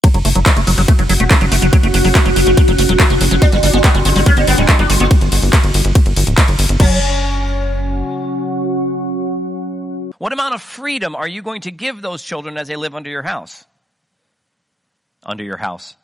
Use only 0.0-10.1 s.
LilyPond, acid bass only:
\new Staff \with { instrumentName = "Acid bass" } { \clef bass \time 4/4 \key g \lydian \tempo 4 = 142 fis16 fis16 a16 fis16 fis16 a16 fis16 fis16 a16 fis16 fis16 a16 fis16 fis16 a16 fis16 | fis16 a16 fis16 fis16 a16 fis16 fis16 a16 fis16 fis16 a16 fis16 fis16 a16 fis16 fis16 | b16 g16 g16 b16 g16 g16 b16 g16 g16 b16 g16 g16 b16 g16 g16 b16 | r1 |
fis8 r2. r8 | r1 | }